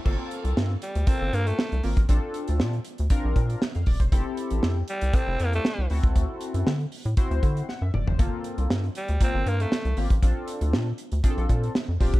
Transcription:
<<
  \new Staff \with { instrumentName = "Analog polysynth" } { \time 4/4 \key g \dorian \tempo 4 = 118 << { r1 | r2. r16 f''16 d''16 c''16~ | c''16 r2. r8. | r2. fis''16 e''16 d''16 c''16~ |
c''16 r2. r8. | r1 | } \\ { <bes c' f' a'>4~ <bes c' f' a'>16 r8. <bes c' f' a'>4 r8 <bes c' f' bes'>8 | <c' d' f' a'>4~ <c' d' f' a'>16 r8. <c' d' f' bes'>4 r4 | <c' e' g' a'>4~ <c' e' g' a'>16 r8. <c' e' g' a'>4 r8 <c' e' fis' a'>8~ | <c' e' fis' a'>4 r4 <c' e' fis' c''>4 r4 |
<bes c' f' a'>4~ <bes c' f' a'>16 r8. <bes c' f' bes'>4 r8 <bes c' f' g'>8 | <c' d' f' a'>4~ <c' d' f' a'>16 r8. <c' d' f' aes' a'>4 r8 <c' d' f' g'>8 | } >> }
  \new Staff \with { instrumentName = "Alto saxophone" } { \time 4/4 \key g \dorian r4. g8 c'8 bes16 a8. r8 | r1 | r4. g8 c'8 bes16 a8. r8 | r1 |
r4. g8 c'8 bes16 a8. r8 | r1 | }
  \new Staff \with { instrumentName = "Analog synth bass" } { \clef bass \time 4/4 \key g \dorian g,,16 r8 c,16 g,8 r16 d,16 r16 g,,16 g,8 r16 c,16 aes,,16 a,,16 | bes,,16 r8 d,16 bes,8 r16 d,16 r16 bes,,16 bes,8 r16 f,16 ees,,16 e,,16 | f,,16 r8 a,,16 f,8 r16 c,16 r16 f,,16 f,8 r16 c,16 d,16 cis,16 | d,16 r8 fis,16 d8 r16 a,16 r16 d,16 d8 r16 fis,16 f,,16 fis,,16 |
g,,16 r8 c,16 g,8 r16 d,16 r16 g,,16 g,8 r16 c,16 aes,,16 a,,16 | bes,,16 r8 d,16 bes,8 r16 d,16 r16 bes,,16 bes,8 r16 f,16 ees,,16 e,,16 | }
  \new DrumStaff \with { instrumentName = "Drums" } \drummode { \time 4/4 <cymc bd>8 hh16 hh16 sn8 hh16 hh16 <hh bd>8 hh16 hh16 sn16 hh16 hho16 <hh bd>16 | <hh bd>8 hh16 hh16 sn16 hh16 hh16 hh16 <hh bd>8 <hh bd>16 hh16 sn16 hh16 <hho bd>16 <hh bd>16 | <hh bd>8 hh16 hh16 sn8 hh16 hh16 <hh bd>8 hh16 hh16 sn8 hho16 <hh bd>16 | <hh bd>8 hh16 hh16 sn16 hh16 hho16 hh16 <hh bd>16 hh16 <hh bd>16 hh16 sn8 toml16 tomfh16 |
<hh bd>8 hh16 hh16 sn16 hh16 hh16 hh16 <hh bd>8 hh16 hh16 sn16 hh16 hho16 <hh bd>16 | <hh bd>8 hh16 hh16 sn8 hh16 hh16 <hh bd>16 hh16 <hh bd>16 hh16 sn8 <hho bd>16 <hh bd>16 | }
>>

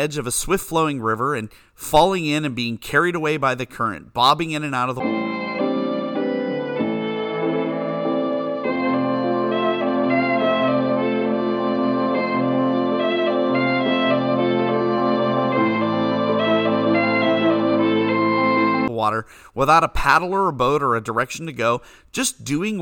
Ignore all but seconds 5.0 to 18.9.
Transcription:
<<
  \new Staff \with { instrumentName = "Violin" } { \time 3/4 \key f \lydian \tempo 4 = 105 c''4 d''4 b'4 | a'4. d''4. | c''8 d''4 e''8 d''8 f''8 | e''8 d''8 a'8 d''4. |
c''8 d''4 e''8 d''8 f''8 | e''8 d''8 a'8 d''4. | c''8 d''4 e''8 d''8 f''8 | e''8 d''8 a'8 c''4. | }
  \new Staff \with { instrumentName = "Harmonium" } { \time 3/4 \key f \lydian << { r2. | r2. | <a c''>2.~ | <a c''>2.~ |
<a c''>2. | <a c''>2.~ | <a c''>2.~ | <a c''>2. | } \\ { r2. | r2. | f'2.~ | f'2.~ |
f'2. | f'2. | e'2.~ | e'2. | } >> }
  \new Staff \with { instrumentName = "Felt piano" } { \time 3/4 \key f \lydian a,,4 <c' d' g'>4 <c' d' g'>4 | a,,4 <c' e' a'>4 <c' e' a'>4 | \tuplet 3/2 { f,8 c8 c'8 f'8 a'8 f'8 c'8 c8 c'8 } | \tuplet 3/2 { f,8 c8 c'8 f'8 a'8 f'8 c'8 c8 c'8 } |
\tuplet 3/2 { f,8 c8 c'8 f'8 a'8 f'8 c'8 c8 c'8 } | \tuplet 3/2 { f,8 c8 c'8 f'8 a'8 f'8 c'8 c8 c'8 } | \tuplet 3/2 { a,8 e8 c'8 e'8 a'8 e'8 c'8 e8 c'8 } | \tuplet 3/2 { a,8 e8 c'8 e'8 a'8 e'8 c'8 e8 c'8 } | }
  \new Staff \with { instrumentName = "Cello" } { \clef bass \time 3/4 \key f \lydian g2 g8 d8 | e2~ e8 r8 | a2.~ | a2.~ |
a2. | a2. | a2.~ | a2. | }
  \new Staff \with { instrumentName = "Double bass" } { \clef bass \time 3/4 \key f \lydian r2. | r2. | f,,2.~ | f,,2.~ |
f,,2. | f,,2. | a,,2.~ | a,,2. | }
>>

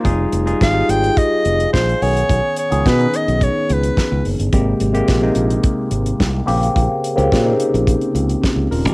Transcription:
<<
  \new Staff \with { instrumentName = "Soprano saxophone" } { \time 4/4 \key bes \dorian \tempo 4 = 107 r4 f''8 g''8 ees''4 c''8 cis''8~ | cis''8 cis''8 b'8 dis''8 cis''8 b'4 r8 | r1 | r1 | }
  \new Staff \with { instrumentName = "Tine electric piano" } { \time 4/4 \key bes \dorian <g ees' f' aes'>8 r16 <g ees' f' aes'>16 r16 <ees' f' g' aes'>4~ <ees' f' g' aes'>16 r4 <dis b cis' gis'>8~ | <dis b cis' gis'>8 r16 <dis b cis' gis'>16 r16 <dis b cis' dis'>4~ <dis b cis' dis'>16 r4. | <c aes bes g'>8 r16 <c aes bes g'>16 r16 <c aes bes ees'>4~ <c aes bes ees'>16 r4 <des bes c' g'>8~ | <des bes c' g'>8 r16 <des bes c' g'>16 r16 <c des bes c' ees'>4~ <c des bes c' ees'>16 r8 <des' g'>8 <f' bes'>16 <des' g'>16 | }
  \new Staff \with { instrumentName = "Fingered electric bass" } { \clef bass \time 4/4 \key bes \dorian f,,8 f,,8 aes,,8 aes,,8 r8 f,,8 bes,,8 b,,8 | b,,16 r8 cis,16 b,8 r16 b,,8 r16 cis,8 r16 cis,16 fis,,16 g,,16 | aes,,8 aes,,8 bes,,8 bes,,8 r8 aes,,8 c,8 bes,,8 | bes,,16 r8 des,16 bes,8 r16 bes,,8 r16 des,8 r16 des,16 ees,,16 e,,16 | }
  \new DrumStaff \with { instrumentName = "Drums" } \drummode { \time 4/4 <hh bd>8 hh16 hh16 <hh bd sn>8 hh16 hh16 <hh bd>8 hh16 hh16 <hh bd sn>16 hh16 hho16 hh16 | <hh bd>8 hh16 hh16 <hh bd sn>16 hh16 hh16 hh16 <hh bd>8 hh16 hh16 <hh bd sn>8 hho16 hh16 | <hh bd>8 hh16 hh16 <hh bd sn>8 hh16 hh16 <hh bd>8 hh16 hh16 <hh bd sn>8 hho16 hh16 | <hh bd>8 hh16 hh16 <hh bd sn>8 hh16 hh16 <hh bd>16 hh16 hh16 hh16 <hh bd sn>8 hho16 hh16 | }
>>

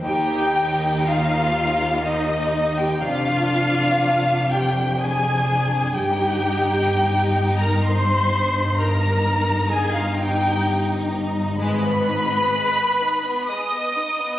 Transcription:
<<
  \new Staff \with { instrumentName = "Violin section" } { \time 3/4 \key ees \major \tempo 4 = 63 g''4 f''4 ees''8. g''16 | f''4. g''8 aes''4 | g''4.~ g''16 bes''16 c'''4 | bes''4 aes''16 f''16 g''4 r8 |
ces'''2 ees'''4 | }
  \new Staff \with { instrumentName = "Viola section" } { \time 3/4 \key ees \major g'4 f'4 ees'8. g'16 | f'4. g'8 aes'4 | g'4.~ g'16 bes'16 c''4 | bes'4 aes'16 f'16 g'4 r8 |
ces''2 ees''4 | }
  \new Staff \with { instrumentName = "Violin section" } { \time 3/4 \key ees \major ees'2 ees'4 | d'2 d'4 | ees'2. | ees'2. |
aes16 ces'16 ees'16 ces'16 aes16 ces'16 ees'16 ces'16 aes16 ces'16 ees'16 ces'16 | }
  \new Staff \with { instrumentName = "Cello section" } { \clef bass \time 3/4 \key ees \major ees,2. | f,2. | g,2.~ | g,2. |
aes,4 r2 | }
  \new Staff \with { instrumentName = "Double bass section" } { \clef bass \time 3/4 \key ees \major ees,2. | f,,2. | g,,2.~ | g,,2. |
aes,,4 r2 | }
>>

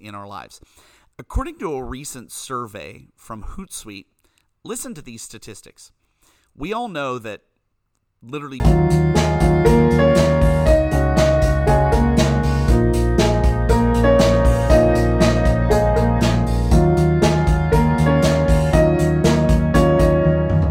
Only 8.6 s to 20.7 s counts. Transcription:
<<
  \new Staff \with { instrumentName = "Upright piano" } { \time 4/4 \key ees \minor \tempo 4 = 119 << { r4 <aes aes'>4 \tuplet 3/2 { <bes bes'>4 <des' des''>8~ } <des' des''>4 | <ees' ees''>4 <ees' ees''>4 aes'8 <bes bes'>4 r8 | r4 <aes aes'>4 \tuplet 3/2 { <bes bes'>4 <des' des''>8~ } <des' des''>4 | ees''4 <ees' ees''>4 <aes aes'>8 <bes bes'>4 r8 |
r4 <aes aes'>4 \tuplet 3/2 { <bes bes'>4 <des' des''>8~ } <des' des''>4 | <ees' ees''>4 <bes bes'>4 des''8 <ees' ees''>4 r8 | } \\ { <ges ees' f'>4. <ges ees' f'>8 r2 | r8 <aes des' ges'>4. <aes des' ges'>8 r4. | <bes ees' f'>8 r2. r8 | <bes ees' f'>4. r2 r8 |
<ges ees' f'>1 | <ges des' f'>2 <ges des' f'>8 r4. | } >> }
  \new Staff \with { instrumentName = "Woodwind section" } { \time 4/4 \key ees \minor <ges ees' f'>1 | <des aes ges'>1 | <f bes ees'>1~ | <f bes ees'>1 |
<ges ees' f'>1 | <ees ges des'>1 | }
  \new Staff \with { instrumentName = "Fingered electric bass" } { \clef bass \time 4/4 \key ees \minor ees,8 ees,8 ees,8 ees,8 ees,8 ees,8 ees,8 ees,8 | des,8 des,8 des,8 des,8 des,8 des,8 des,8 des,8 | bes,,8 bes,,8 bes,,8 bes,,8 bes,,8 bes,,8 bes,,8 bes,,8 | bes,,8 bes,,8 bes,,8 bes,,8 bes,,8 bes,,8 bes,,8 bes,,8 |
ees,8 ees,8 ees,8 ees,8 ees,8 ees,8 ees,8 ees,8 | ees,8 ees,8 ees,8 ees,8 ees,8 ees,8 ees,8 ees,8 | }
  \new DrumStaff \with { instrumentName = "Drums" } \drummode { \time 4/4 <hh bd>8 hh8 <hh sn>8 <hh bd>8 <hh bd>8 hh8 <hh sn>8 <hho bd>8 | <hh bd>8 hh8 <hh sn>8 <hh bd>8 <hh bd>8 <hh bd>8 <hh sn>8 hho8 | <hh bd>8 hh8 <hh sn>8 <hh bd>8 <hh bd>8 hh8 <hh sn>8 <hho bd>8 | <hh bd>8 hh8 <hh sn>8 <hh bd>8 <hh bd>8 hh8 <hh sn>8 hho8 |
<hh bd>8 hh8 <hh sn>8 <hh bd>8 <hh bd>8 hh8 <hh sn>8 <hho bd>8 | <hh bd>8 hh8 <hh sn>8 <hh bd>8 <hh bd>8 <hh bd>8 tommh8 toml16 tomfh16 | }
>>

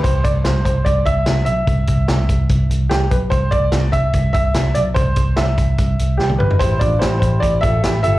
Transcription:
<<
  \new Staff \with { instrumentName = "Upright piano" } { \time 4/4 \key c \major \tempo 4 = 146 c''8 d''8 c''8 c''8 d''8 e''4 e''8~ | e''2~ e''8 r8 g'8 b'8 | c''8 d''4 e''4 e''4 d''8 | c''4 e''2 g'8 b'8 |
c''8 d''8 c''8 c''8 d''8 e''4 e''8 | }
  \new Staff \with { instrumentName = "Clean electric guitar" } { \time 4/4 \key c \major r1 | r1 | r1 | r1 |
<e' g'>8 <d' f'>8 <e' g'>4. <f' a'>8 <e' g'>8 <f' a'>8 | }
  \new Staff \with { instrumentName = "Picked electric bass" } { \clef bass \time 4/4 \key c \major c,8 c,8 c,8 c,8 c,8 c,8 c,8 b,,8 | c,8 c,8 c,8 c,8 c,8 c,8 c,8 b,,8 | c,8 c,8 c,8 c,8 c,8 c,8 c,8 b,,8 | c,8 c,8 c,8 c,8 c,8 c,8 c,8 g,,8 |
a,,8 a,,8 a,,8 a,,8 a,,8 a,,8 a,,8 g,,8 | }
  \new DrumStaff \with { instrumentName = "Drums" } \drummode { \time 4/4 <hh bd>8 <hh bd>8 <hh sn>8 <hh bd>8 <hh bd>8 <hh bd>8 <hh sn>8 hh8 | <hh bd>8 <hh bd>8 <hh sn>8 <hh bd>8 <hh bd>8 hh8 <hh sn>8 <hh bd>8 | <hh bd>8 <hh bd>8 <hh sn>8 <hh bd>8 <hh bd>8 <hh bd>8 <hh sn>8 hh8 | <hh bd>8 <hh bd>8 <hh sn>8 <hh bd>8 <hh bd>8 hh8 sn16 tommh16 toml16 tomfh16 |
<hh bd>8 <hh bd>8 <hh sn>8 <hh bd>8 <hh bd>8 <hh bd>8 <hh sn>8 hh8 | }
>>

